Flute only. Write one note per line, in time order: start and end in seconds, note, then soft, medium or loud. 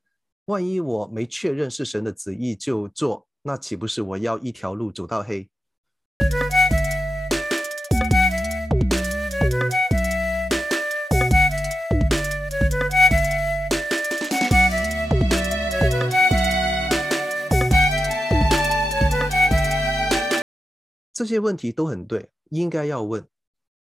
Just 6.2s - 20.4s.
6.31 6.50 B4 medium
6.51 6.70 F#5 loud
6.71 7.27 E5 medium
7.31 7.87 D5 medium
7.91 8.10 F#5 medium
8.11 8.30 F#5 loud
8.31 8.64 E5 medium
8.91 9.29 D5 medium
9.31 9.50 C#5 medium
9.51 9.70 B4 medium
9.71 9.90 F#5 loud
9.91 10.47 E5 medium
10.51 11.07 D5 medium
11.11 11.30 F#5 medium
11.31 11.50 F#5 loud
11.51 12.07 E5 medium
12.11 12.49 D5 medium
12.51 12.70 C#5 medium
12.71 12.90 B4 medium
12.91 13.10 F#5 loud
13.11 13.67 E5 medium
13.71 14.27 D5 medium
14.31 14.50 F#5 medium
14.51 14.70 F#5 loud
14.71 15.04 E5 medium
15.31 15.69 D5 medium
15.71 15.90 C#5 loud
15.91 16.10 B4 medium
16.11 16.30 F#5 loud
16.31 16.87 E5 medium
16.91 17.47 D5 medium
17.51 17.70 F#5 medium
17.71 17.90 F#5 loud
17.91 18.47 E5 medium
18.51 18.89 D5 medium
18.91 19.10 C#5 medium
19.11 19.30 B4 medium
19.31 19.50 F#5 loud
19.51 20.07 E5 medium
20.11 20.42 D5 medium